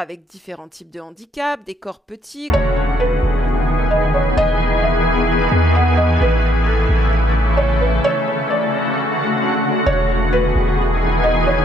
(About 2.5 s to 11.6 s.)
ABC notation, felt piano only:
X:1
M:4/4
L:1/8
Q:1/4=131
K:E
V:1 name="Felt piano"
c2 B2 z2 d c | d2 e2 z2 f d | B2 A2 z2 c B | c2 =d2 z4 |
c2 B2 z2 d c |]